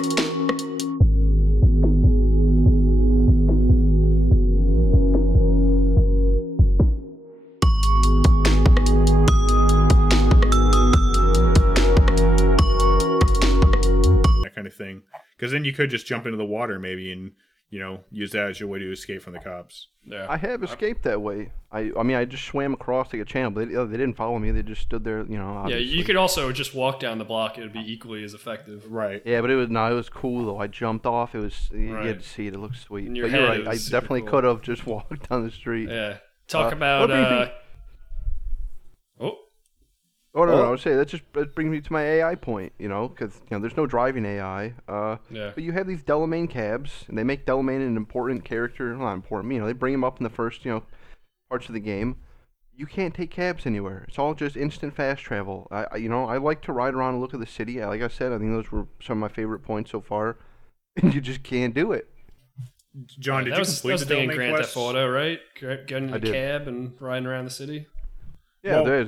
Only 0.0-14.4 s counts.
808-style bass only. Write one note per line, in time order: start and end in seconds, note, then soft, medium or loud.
1.00 1.60 G#1 loud
1.62 2.02 G#1 loud
2.04 2.63 G#1 loud
2.66 3.25 G#1 loud
3.28 3.67 G#1 loud
3.69 4.29 G#1 loud
4.31 4.74 F#1 loud
4.73 4.84 A#1 medium
4.83 4.93 F#1 loud
4.93 5.33 F#1 loud
5.35 5.94 F#1 medium
5.97 6.36 F#1 loud
6.59 6.79 F#1 loud
7.62 8.22 G#1 loud
8.25 8.64 G#1 loud
8.66 9.25 G#1 loud
9.28 9.87 G#1 loud
9.90 10.30 G#1 loud
10.31 10.91 G#1 loud
10.93 11.36 F#1 loud
11.35 11.47 A#1 loud
11.45 11.55 F#1 loud
11.56 11.95 F#1 loud
11.97 12.56 F#1 loud
12.59 12.99 F#1 loud
13.21 13.61 F#1 loud
13.62 14.05 F#1 loud
14.04 14.16 F#2 medium
14.14 14.24 F#1 loud
14.24 14.44 G#1 loud